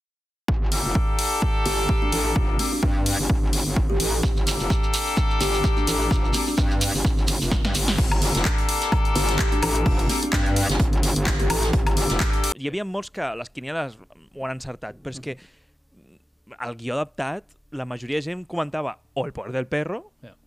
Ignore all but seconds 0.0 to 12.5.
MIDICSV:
0, 0, Header, 1, 6, 480
1, 0, Start_track
1, 0, Key_signature, -2, "minor"
1, 0, Tempo, 468750
1, 496, Time_signature, 4, 2, 24, 8
1, 12824, End_track
2, 0, Start_track
2, 0, Title_t, "Horn section"
2, 0, Program_c, 0, 61
2, 735, Note_on_c, 0, 58, 95
2, 735, Note_on_c, 0, 62, 88
2, 735, Note_on_c, 0, 67, 85
2, 735, Note_on_c, 0, 69, 107
2, 2630, Note_off_c, 0, 58, 0
2, 2630, Note_off_c, 0, 62, 0
2, 2630, Note_off_c, 0, 67, 0
2, 2630, Note_off_c, 0, 69, 0
2, 2654, Note_on_c, 0, 58, 67
2, 2654, Note_on_c, 0, 62, 63
2, 2654, Note_on_c, 0, 67, 65
2, 2654, Note_on_c, 0, 69, 78
2, 2749, Note_off_c, 0, 58, 0
2, 2749, Note_off_c, 0, 62, 0
2, 2749, Note_off_c, 0, 67, 0
2, 2749, Note_off_c, 0, 69, 0
2, 4575, Note_on_c, 0, 58, 94
2, 4576, Note_on_c, 0, 62, 87
2, 4576, Note_on_c, 0, 67, 90
2, 4576, Note_on_c, 0, 69, 111
2, 6470, Note_off_c, 0, 58, 0
2, 6470, Note_off_c, 0, 62, 0
2, 6470, Note_off_c, 0, 67, 0
2, 6470, Note_off_c, 0, 69, 0
2, 6496, Note_on_c, 0, 58, 75
2, 6496, Note_on_c, 0, 62, 70
2, 6496, Note_on_c, 0, 67, 67
2, 6497, Note_on_c, 0, 69, 80
2, 6590, Note_off_c, 0, 58, 0
2, 6590, Note_off_c, 0, 62, 0
2, 6590, Note_off_c, 0, 67, 0
2, 6590, Note_off_c, 0, 69, 0
2, 8416, Note_on_c, 0, 58, 98
2, 8416, Note_on_c, 0, 62, 94
2, 8416, Note_on_c, 0, 67, 91
2, 8416, Note_on_c, 0, 69, 116
2, 10310, Note_off_c, 0, 58, 0
2, 10310, Note_off_c, 0, 62, 0
2, 10310, Note_off_c, 0, 67, 0
2, 10310, Note_off_c, 0, 69, 0
2, 10335, Note_on_c, 0, 58, 76
2, 10335, Note_on_c, 0, 62, 67
2, 10335, Note_on_c, 0, 67, 69
2, 10335, Note_on_c, 0, 69, 84
2, 10430, Note_off_c, 0, 58, 0
2, 10430, Note_off_c, 0, 62, 0
2, 10430, Note_off_c, 0, 67, 0
2, 10430, Note_off_c, 0, 69, 0
2, 12254, Note_on_c, 0, 67, 92
2, 12254, Note_on_c, 0, 69, 116
2, 12255, Note_on_c, 0, 58, 100
2, 12255, Note_on_c, 0, 62, 92
2, 12824, Note_off_c, 0, 58, 0
2, 12824, Note_off_c, 0, 62, 0
2, 12824, Note_off_c, 0, 67, 0
2, 12824, Note_off_c, 0, 69, 0
2, 12824, End_track
3, 0, Start_track
3, 0, Title_t, "Kalimba"
3, 0, Program_c, 1, 108
3, 1695, Note_on_c, 1, 67, 82
3, 2042, Note_off_c, 1, 67, 0
3, 2069, Note_on_c, 1, 62, 86
3, 2265, Note_off_c, 1, 62, 0
3, 2655, Note_on_c, 1, 60, 82
3, 2762, Note_off_c, 1, 60, 0
3, 2787, Note_on_c, 1, 62, 85
3, 2856, Note_off_c, 1, 62, 0
3, 2895, Note_on_c, 1, 62, 72
3, 2981, Note_off_c, 1, 62, 0
3, 3989, Note_on_c, 1, 67, 85
3, 4336, Note_off_c, 1, 67, 0
3, 5535, Note_on_c, 1, 67, 84
3, 5882, Note_off_c, 1, 67, 0
3, 5908, Note_on_c, 1, 62, 83
3, 6104, Note_off_c, 1, 62, 0
3, 6494, Note_on_c, 1, 60, 85
3, 6602, Note_off_c, 1, 60, 0
3, 6627, Note_on_c, 1, 62, 89
3, 6974, Note_off_c, 1, 62, 0
3, 9375, Note_on_c, 1, 67, 88
3, 9722, Note_off_c, 1, 67, 0
3, 9750, Note_on_c, 1, 62, 88
3, 9945, Note_off_c, 1, 62, 0
3, 10334, Note_on_c, 1, 60, 86
3, 10442, Note_off_c, 1, 60, 0
3, 10468, Note_on_c, 1, 62, 89
3, 10537, Note_off_c, 1, 62, 0
3, 10575, Note_on_c, 1, 62, 75
3, 10661, Note_off_c, 1, 62, 0
3, 11669, Note_on_c, 1, 67, 87
3, 12015, Note_off_c, 1, 67, 0
3, 12824, End_track
4, 0, Start_track
4, 0, Title_t, "Wobble bass"
4, 0, Program_c, 2, 39
4, 495, Note_on_c, 2, 31, 97
4, 847, Note_off_c, 2, 31, 0
4, 869, Note_on_c, 2, 29, 91
4, 958, Note_off_c, 2, 29, 0
4, 1694, Note_on_c, 2, 31, 95
4, 1918, Note_off_c, 2, 31, 0
4, 2174, Note_on_c, 2, 33, 90
4, 2398, Note_off_c, 2, 33, 0
4, 2414, Note_on_c, 2, 29, 94
4, 2638, Note_off_c, 2, 29, 0
4, 2895, Note_on_c, 2, 43, 95
4, 3247, Note_off_c, 2, 43, 0
4, 3269, Note_on_c, 2, 31, 86
4, 3358, Note_off_c, 2, 31, 0
4, 3374, Note_on_c, 2, 31, 94
4, 3727, Note_off_c, 2, 31, 0
4, 3749, Note_on_c, 2, 31, 88
4, 4078, Note_off_c, 2, 31, 0
4, 4095, Note_on_c, 2, 33, 88
4, 4318, Note_off_c, 2, 33, 0
4, 4335, Note_on_c, 2, 31, 90
4, 4687, Note_off_c, 2, 31, 0
4, 4708, Note_on_c, 2, 29, 92
4, 4798, Note_off_c, 2, 29, 0
4, 5535, Note_on_c, 2, 31, 93
4, 5758, Note_off_c, 2, 31, 0
4, 6015, Note_on_c, 2, 33, 92
4, 6238, Note_off_c, 2, 33, 0
4, 6255, Note_on_c, 2, 29, 94
4, 6478, Note_off_c, 2, 29, 0
4, 6735, Note_on_c, 2, 43, 95
4, 7088, Note_off_c, 2, 43, 0
4, 7110, Note_on_c, 2, 31, 95
4, 7199, Note_off_c, 2, 31, 0
4, 7215, Note_on_c, 2, 31, 96
4, 7568, Note_off_c, 2, 31, 0
4, 7591, Note_on_c, 2, 29, 92
4, 7809, Note_off_c, 2, 29, 0
4, 7830, Note_on_c, 2, 43, 94
4, 7919, Note_off_c, 2, 43, 0
4, 7935, Note_on_c, 2, 31, 96
4, 8158, Note_off_c, 2, 31, 0
4, 8175, Note_on_c, 2, 31, 98
4, 8528, Note_off_c, 2, 31, 0
4, 8550, Note_on_c, 2, 29, 96
4, 8639, Note_off_c, 2, 29, 0
4, 9375, Note_on_c, 2, 31, 100
4, 9598, Note_off_c, 2, 31, 0
4, 9856, Note_on_c, 2, 33, 96
4, 10079, Note_off_c, 2, 33, 0
4, 10095, Note_on_c, 2, 29, 94
4, 10318, Note_off_c, 2, 29, 0
4, 10574, Note_on_c, 2, 43, 96
4, 10927, Note_off_c, 2, 43, 0
4, 10948, Note_on_c, 2, 31, 94
4, 11038, Note_off_c, 2, 31, 0
4, 11055, Note_on_c, 2, 31, 95
4, 11407, Note_off_c, 2, 31, 0
4, 11429, Note_on_c, 2, 31, 98
4, 11758, Note_off_c, 2, 31, 0
4, 11774, Note_on_c, 2, 33, 93
4, 11998, Note_off_c, 2, 33, 0
4, 12015, Note_on_c, 2, 31, 97
4, 12368, Note_off_c, 2, 31, 0
4, 12389, Note_on_c, 2, 29, 98
4, 12478, Note_off_c, 2, 29, 0
4, 12824, End_track
5, 0, Start_track
5, 0, Title_t, "Shekere"
5, 4337, Note_on_c, 9, 82, 49
5, 4439, Note_off_c, 9, 82, 0
5, 4471, Note_on_c, 9, 82, 25
5, 4573, Note_off_c, 9, 82, 0
5, 4584, Note_on_c, 9, 82, 92
5, 4686, Note_off_c, 9, 82, 0
5, 4709, Note_on_c, 9, 82, 41
5, 4811, Note_off_c, 9, 82, 0
5, 4817, Note_on_c, 9, 82, 56
5, 4920, Note_off_c, 9, 82, 0
5, 4951, Note_on_c, 9, 82, 28
5, 5053, Note_off_c, 9, 82, 0
5, 5058, Note_on_c, 9, 82, 89
5, 5161, Note_off_c, 9, 82, 0
5, 5185, Note_on_c, 9, 82, 40
5, 5288, Note_off_c, 9, 82, 0
5, 5296, Note_on_c, 9, 82, 57
5, 5399, Note_off_c, 9, 82, 0
5, 5432, Note_on_c, 9, 82, 24
5, 5535, Note_off_c, 9, 82, 0
5, 5536, Note_on_c, 9, 82, 79
5, 5639, Note_off_c, 9, 82, 0
5, 5670, Note_on_c, 9, 82, 39
5, 5772, Note_off_c, 9, 82, 0
5, 5778, Note_on_c, 9, 82, 54
5, 5881, Note_off_c, 9, 82, 0
5, 5906, Note_on_c, 9, 82, 27
5, 6009, Note_off_c, 9, 82, 0
5, 6019, Note_on_c, 9, 82, 87
5, 6122, Note_off_c, 9, 82, 0
5, 6153, Note_on_c, 9, 82, 35
5, 6255, Note_off_c, 9, 82, 0
5, 6266, Note_on_c, 9, 82, 52
5, 6368, Note_off_c, 9, 82, 0
5, 6395, Note_on_c, 9, 82, 27
5, 6485, Note_off_c, 9, 82, 0
5, 6485, Note_on_c, 9, 82, 86
5, 6587, Note_off_c, 9, 82, 0
5, 6624, Note_on_c, 9, 82, 40
5, 6727, Note_off_c, 9, 82, 0
5, 6733, Note_on_c, 9, 82, 53
5, 6835, Note_off_c, 9, 82, 0
5, 6872, Note_on_c, 9, 82, 26
5, 6974, Note_off_c, 9, 82, 0
5, 6977, Note_on_c, 9, 82, 89
5, 7079, Note_off_c, 9, 82, 0
5, 7109, Note_on_c, 9, 82, 36
5, 7212, Note_off_c, 9, 82, 0
5, 7224, Note_on_c, 9, 82, 55
5, 7326, Note_off_c, 9, 82, 0
5, 7350, Note_on_c, 9, 82, 24
5, 7450, Note_off_c, 9, 82, 0
5, 7450, Note_on_c, 9, 82, 95
5, 7552, Note_off_c, 9, 82, 0
5, 7592, Note_on_c, 9, 82, 42
5, 7694, Note_off_c, 9, 82, 0
5, 7700, Note_on_c, 9, 82, 51
5, 7803, Note_off_c, 9, 82, 0
5, 7828, Note_on_c, 9, 82, 24
5, 7930, Note_off_c, 9, 82, 0
5, 7930, Note_on_c, 9, 82, 80
5, 8032, Note_off_c, 9, 82, 0
5, 8069, Note_on_c, 9, 82, 41
5, 8171, Note_off_c, 9, 82, 0
5, 12824, End_track
6, 0, Start_track
6, 0, Title_t, "Drums"
6, 495, Note_on_c, 9, 36, 108
6, 598, Note_off_c, 9, 36, 0
6, 735, Note_on_c, 9, 46, 94
6, 837, Note_off_c, 9, 46, 0
6, 975, Note_on_c, 9, 36, 101
6, 1078, Note_off_c, 9, 36, 0
6, 1215, Note_on_c, 9, 46, 100
6, 1317, Note_off_c, 9, 46, 0
6, 1455, Note_on_c, 9, 36, 112
6, 1558, Note_off_c, 9, 36, 0
6, 1696, Note_on_c, 9, 46, 100
6, 1798, Note_off_c, 9, 46, 0
6, 1935, Note_on_c, 9, 36, 95
6, 2037, Note_off_c, 9, 36, 0
6, 2175, Note_on_c, 9, 46, 99
6, 2278, Note_off_c, 9, 46, 0
6, 2415, Note_on_c, 9, 36, 119
6, 2517, Note_off_c, 9, 36, 0
6, 2655, Note_on_c, 9, 46, 99
6, 2757, Note_off_c, 9, 46, 0
6, 2895, Note_on_c, 9, 36, 102
6, 2997, Note_off_c, 9, 36, 0
6, 3134, Note_on_c, 9, 46, 105
6, 3237, Note_off_c, 9, 46, 0
6, 3375, Note_on_c, 9, 36, 112
6, 3477, Note_off_c, 9, 36, 0
6, 3615, Note_on_c, 9, 46, 103
6, 3717, Note_off_c, 9, 46, 0
6, 3855, Note_on_c, 9, 36, 103
6, 3957, Note_off_c, 9, 36, 0
6, 4095, Note_on_c, 9, 46, 103
6, 4198, Note_off_c, 9, 46, 0
6, 4335, Note_on_c, 9, 36, 119
6, 4437, Note_off_c, 9, 36, 0
6, 4576, Note_on_c, 9, 46, 102
6, 4678, Note_off_c, 9, 46, 0
6, 4815, Note_on_c, 9, 36, 104
6, 4917, Note_off_c, 9, 36, 0
6, 5055, Note_on_c, 9, 46, 109
6, 5157, Note_off_c, 9, 46, 0
6, 5295, Note_on_c, 9, 36, 116
6, 5398, Note_off_c, 9, 36, 0
6, 5536, Note_on_c, 9, 46, 104
6, 5638, Note_off_c, 9, 46, 0
6, 5775, Note_on_c, 9, 36, 100
6, 5878, Note_off_c, 9, 36, 0
6, 6015, Note_on_c, 9, 46, 106
6, 6117, Note_off_c, 9, 46, 0
6, 6255, Note_on_c, 9, 36, 120
6, 6358, Note_off_c, 9, 36, 0
6, 6496, Note_on_c, 9, 46, 97
6, 6598, Note_off_c, 9, 46, 0
6, 6735, Note_on_c, 9, 36, 106
6, 6838, Note_off_c, 9, 36, 0
6, 6975, Note_on_c, 9, 46, 109
6, 7078, Note_off_c, 9, 46, 0
6, 7215, Note_on_c, 9, 36, 119
6, 7318, Note_off_c, 9, 36, 0
6, 7455, Note_on_c, 9, 46, 105
6, 7558, Note_off_c, 9, 46, 0
6, 7695, Note_on_c, 9, 36, 102
6, 7696, Note_on_c, 9, 38, 60
6, 7798, Note_off_c, 9, 36, 0
6, 7798, Note_off_c, 9, 38, 0
6, 7830, Note_on_c, 9, 38, 59
6, 7932, Note_off_c, 9, 38, 0
6, 7935, Note_on_c, 9, 46, 101
6, 8037, Note_off_c, 9, 46, 0
6, 8069, Note_on_c, 9, 38, 77
6, 8171, Note_off_c, 9, 38, 0
6, 8173, Note_on_c, 9, 42, 88
6, 8175, Note_on_c, 9, 36, 116
6, 8175, Note_on_c, 9, 49, 91
6, 8275, Note_off_c, 9, 42, 0
6, 8277, Note_off_c, 9, 36, 0
6, 8278, Note_off_c, 9, 49, 0
6, 8309, Note_on_c, 9, 42, 54
6, 8309, Note_on_c, 9, 76, 61
6, 8412, Note_off_c, 9, 42, 0
6, 8412, Note_off_c, 9, 76, 0
6, 8415, Note_on_c, 9, 46, 104
6, 8417, Note_on_c, 9, 42, 70
6, 8518, Note_off_c, 9, 46, 0
6, 8519, Note_off_c, 9, 42, 0
6, 8549, Note_on_c, 9, 42, 69
6, 8556, Note_on_c, 9, 38, 37
6, 8649, Note_off_c, 9, 38, 0
6, 8649, Note_on_c, 9, 38, 110
6, 8651, Note_off_c, 9, 42, 0
6, 8651, Note_on_c, 9, 42, 83
6, 8655, Note_on_c, 9, 36, 101
6, 8655, Note_on_c, 9, 39, 115
6, 8751, Note_off_c, 9, 38, 0
6, 8753, Note_off_c, 9, 42, 0
6, 8757, Note_off_c, 9, 36, 0
6, 8757, Note_off_c, 9, 39, 0
6, 8789, Note_on_c, 9, 42, 38
6, 8892, Note_off_c, 9, 42, 0
6, 8894, Note_on_c, 9, 42, 64
6, 8895, Note_on_c, 9, 46, 104
6, 8997, Note_off_c, 9, 42, 0
6, 8997, Note_off_c, 9, 46, 0
6, 9027, Note_on_c, 9, 38, 38
6, 9029, Note_on_c, 9, 42, 67
6, 9129, Note_off_c, 9, 38, 0
6, 9131, Note_off_c, 9, 42, 0
6, 9135, Note_on_c, 9, 36, 119
6, 9136, Note_on_c, 9, 42, 77
6, 9136, Note_on_c, 9, 76, 60
6, 9237, Note_off_c, 9, 36, 0
6, 9238, Note_off_c, 9, 42, 0
6, 9238, Note_off_c, 9, 76, 0
6, 9269, Note_on_c, 9, 42, 38
6, 9371, Note_off_c, 9, 42, 0
6, 9372, Note_on_c, 9, 42, 65
6, 9375, Note_on_c, 9, 46, 102
6, 9474, Note_off_c, 9, 42, 0
6, 9477, Note_off_c, 9, 46, 0
6, 9509, Note_on_c, 9, 42, 70
6, 9516, Note_on_c, 9, 38, 41
6, 9607, Note_off_c, 9, 38, 0
6, 9607, Note_on_c, 9, 38, 116
6, 9612, Note_off_c, 9, 42, 0
6, 9614, Note_on_c, 9, 42, 83
6, 9615, Note_on_c, 9, 36, 102
6, 9616, Note_on_c, 9, 39, 120
6, 9709, Note_off_c, 9, 38, 0
6, 9716, Note_off_c, 9, 42, 0
6, 9717, Note_off_c, 9, 36, 0
6, 9718, Note_off_c, 9, 39, 0
6, 9749, Note_on_c, 9, 42, 38
6, 9750, Note_off_c, 9, 42, 0
6, 9750, Note_on_c, 9, 42, 54
6, 9853, Note_off_c, 9, 42, 0
6, 9857, Note_on_c, 9, 46, 104
6, 9857, Note_on_c, 9, 76, 62
6, 9859, Note_on_c, 9, 42, 71
6, 9959, Note_off_c, 9, 46, 0
6, 9959, Note_off_c, 9, 76, 0
6, 9961, Note_off_c, 9, 42, 0
6, 9991, Note_on_c, 9, 42, 68
6, 10093, Note_off_c, 9, 42, 0
6, 10095, Note_on_c, 9, 36, 124
6, 10097, Note_on_c, 9, 46, 76
6, 10197, Note_off_c, 9, 36, 0
6, 10199, Note_off_c, 9, 46, 0
6, 10231, Note_on_c, 9, 42, 53
6, 10333, Note_off_c, 9, 42, 0
6, 10336, Note_on_c, 9, 42, 71
6, 10337, Note_on_c, 9, 46, 104
6, 10438, Note_off_c, 9, 42, 0
6, 10440, Note_off_c, 9, 46, 0
6, 10472, Note_on_c, 9, 42, 63
6, 10574, Note_off_c, 9, 42, 0
6, 10575, Note_on_c, 9, 36, 109
6, 10578, Note_on_c, 9, 39, 117
6, 10580, Note_on_c, 9, 42, 76
6, 10583, Note_on_c, 9, 38, 115
6, 10677, Note_off_c, 9, 36, 0
6, 10680, Note_off_c, 9, 39, 0
6, 10682, Note_off_c, 9, 42, 0
6, 10686, Note_off_c, 9, 38, 0
6, 10712, Note_on_c, 9, 42, 38
6, 10815, Note_off_c, 9, 42, 0
6, 10818, Note_on_c, 9, 46, 107
6, 10819, Note_on_c, 9, 42, 62
6, 10920, Note_off_c, 9, 46, 0
6, 10921, Note_off_c, 9, 42, 0
6, 10952, Note_on_c, 9, 38, 45
6, 10952, Note_on_c, 9, 42, 65
6, 11054, Note_off_c, 9, 38, 0
6, 11054, Note_off_c, 9, 42, 0
6, 11054, Note_on_c, 9, 42, 94
6, 11055, Note_on_c, 9, 36, 117
6, 11157, Note_off_c, 9, 36, 0
6, 11157, Note_off_c, 9, 42, 0
6, 11191, Note_on_c, 9, 42, 35
6, 11294, Note_off_c, 9, 42, 0
6, 11297, Note_on_c, 9, 46, 110
6, 11299, Note_on_c, 9, 42, 71
6, 11399, Note_off_c, 9, 46, 0
6, 11402, Note_off_c, 9, 42, 0
6, 11430, Note_on_c, 9, 42, 64
6, 11532, Note_off_c, 9, 42, 0
6, 11535, Note_on_c, 9, 36, 102
6, 11536, Note_on_c, 9, 39, 126
6, 11538, Note_on_c, 9, 38, 111
6, 11538, Note_on_c, 9, 42, 85
6, 11637, Note_off_c, 9, 36, 0
6, 11638, Note_off_c, 9, 39, 0
6, 11640, Note_off_c, 9, 38, 0
6, 11641, Note_off_c, 9, 42, 0
6, 11663, Note_on_c, 9, 42, 41
6, 11669, Note_off_c, 9, 42, 0
6, 11669, Note_on_c, 9, 42, 50
6, 11771, Note_off_c, 9, 42, 0
6, 11771, Note_on_c, 9, 42, 64
6, 11776, Note_on_c, 9, 46, 106
6, 11776, Note_on_c, 9, 76, 61
6, 11873, Note_off_c, 9, 42, 0
6, 11879, Note_off_c, 9, 46, 0
6, 11879, Note_off_c, 9, 76, 0
6, 11909, Note_on_c, 9, 42, 65
6, 11911, Note_on_c, 9, 38, 39
6, 12011, Note_off_c, 9, 42, 0
6, 12011, Note_on_c, 9, 42, 78
6, 12013, Note_off_c, 9, 38, 0
6, 12015, Note_on_c, 9, 36, 126
6, 12113, Note_off_c, 9, 42, 0
6, 12117, Note_off_c, 9, 36, 0
6, 12150, Note_on_c, 9, 42, 50
6, 12150, Note_on_c, 9, 76, 60
6, 12250, Note_off_c, 9, 42, 0
6, 12250, Note_on_c, 9, 42, 68
6, 12252, Note_off_c, 9, 76, 0
6, 12256, Note_on_c, 9, 46, 106
6, 12353, Note_off_c, 9, 42, 0
6, 12358, Note_off_c, 9, 46, 0
6, 12384, Note_on_c, 9, 38, 39
6, 12389, Note_on_c, 9, 42, 63
6, 12486, Note_off_c, 9, 38, 0
6, 12492, Note_off_c, 9, 42, 0
6, 12492, Note_on_c, 9, 38, 113
6, 12494, Note_on_c, 9, 42, 84
6, 12495, Note_on_c, 9, 36, 108
6, 12496, Note_on_c, 9, 39, 115
6, 12595, Note_off_c, 9, 38, 0
6, 12597, Note_off_c, 9, 36, 0
6, 12597, Note_off_c, 9, 42, 0
6, 12598, Note_off_c, 9, 39, 0
6, 12625, Note_on_c, 9, 42, 42
6, 12630, Note_off_c, 9, 42, 0
6, 12630, Note_on_c, 9, 42, 35
6, 12732, Note_off_c, 9, 42, 0
6, 12734, Note_on_c, 9, 42, 62
6, 12735, Note_on_c, 9, 46, 109
6, 12824, Note_off_c, 9, 42, 0
6, 12824, Note_off_c, 9, 46, 0
6, 12824, End_track
0, 0, End_of_file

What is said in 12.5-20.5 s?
Hi havia molts que les quinieles ho han encertat, però és que el guió adaptat, la majoria de gent comentava o El poder del perro Ja.